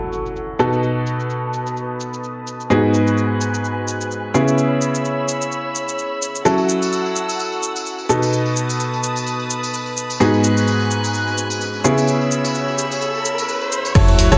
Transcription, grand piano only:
0.00 0.57 F#3 medium
0.00 0.57 C#4 medium
0.00 0.57 E4 medium
0.00 0.57 F#4 medium
0.00 0.57 A4 medium
0.59 2.68 B2 medium
0.59 2.68 B3 medium
0.59 2.68 D#4 medium
0.59 2.68 F#4 medium
0.59 2.68 A4 medium
2.70 4.32 G#2 medium
2.70 4.32 B3 medium
2.70 4.32 D#4 medium
2.70 4.32 F#4 medium
2.70 4.32 G#4 medium
4.34 6.43 C#3 medium
4.34 6.43 B3 medium
4.34 6.43 C#4 medium
4.34 6.43 E4 medium
4.34 6.43 G#4 medium
6.45 8.07 F#3 medium
6.45 8.07 C#4 medium
6.45 8.07 E4 medium
6.45 8.07 F#4 medium
6.45 8.07 A4 medium
8.09 10.18 B2 medium
8.09 10.18 B3 medium
8.09 10.18 D#4 medium
8.09 10.18 F#4 medium
8.09 10.18 A4 medium
10.20 11.82 G#2 medium
10.20 11.82 B3 medium
10.20 11.82 D#4 medium
10.20 11.82 F#4 medium
10.20 11.82 G#4 medium
11.84 13.93 C#3 medium
11.84 13.93 B3 medium
11.84 13.93 C#4 medium
11.84 13.93 E4 medium
11.84 13.93 G#4 medium
13.95 14.27 F#3 loud
13.95 14.27 E4 medium
13.95 14.27 F#4 medium
13.95 14.27 A4 medium
13.95 14.27 C#5 loud
14.32 14.38 F#3 medium
14.32 14.38 E4 medium
14.32 14.38 F#4 medium
14.32 14.38 A4 medium
14.32 14.38 C#5 medium

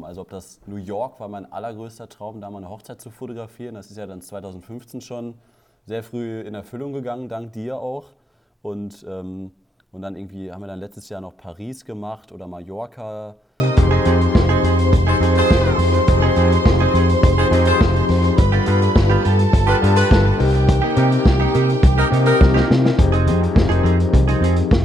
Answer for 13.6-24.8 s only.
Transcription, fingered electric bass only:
13.78 13.97 F1 loud
14.06 14.26 F2 loud
14.35 14.55 F1 loud
14.63 14.94 F2 loud
14.93 15.12 F1 loud
15.20 15.40 F2 loud
15.51 15.70 F1 loud
15.78 15.98 F2 loud
16.08 16.28 F1 loud
16.37 16.56 F2 loud
16.66 16.85 F1 loud
16.94 17.14 F2 loud
17.23 17.43 F1 medium
17.51 17.71 F2 loud
17.81 18.00 F1 loud
18.09 18.29 F2 loud
18.38 18.58 G1 loud
18.68 18.87 G2 loud
18.96 19.15 G1 loud
19.26 19.45 G2 loud
19.53 19.73 G1 loud
19.83 20.02 G2 medium
20.11 20.30 G1 loud
20.40 20.79 C2 loud
20.97 21.16 C3 loud
21.25 21.45 C2 loud
21.55 21.74 C3 loud
21.83 22.02 C2 medium
22.12 22.31 C3 medium
22.41 22.60 C2 loud
22.70 22.90 C3 medium
22.99 23.28 F1 loud
23.26 23.46 F2 medium
23.56 23.66 F1 loud
23.69 23.79 F1 medium
23.84 24.04 F2 loud
24.14 24.33 C2 medium
24.41 24.61 F2 loud
24.71 24.85 F1 loud

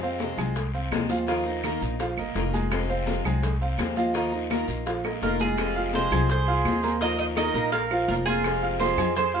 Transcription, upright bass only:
0.00 0.32 F2 medium
0.37 0.88 C2 medium
0.91 1.75 D#2 medium
1.81 2.15 A#1 loud
2.18 2.34 G1 medium
2.35 3.19 F1 medium
3.24 3.75 C2 medium
3.78 4.62 D#2 medium
4.68 5.18 A#1 medium
5.22 6.06 F1 medium
6.11 6.61 C2 loud
6.65 7.49 D#2 medium
7.54 8.04 A#1 medium
8.08 8.92 F1 loud
8.97 9.40 F2 loud

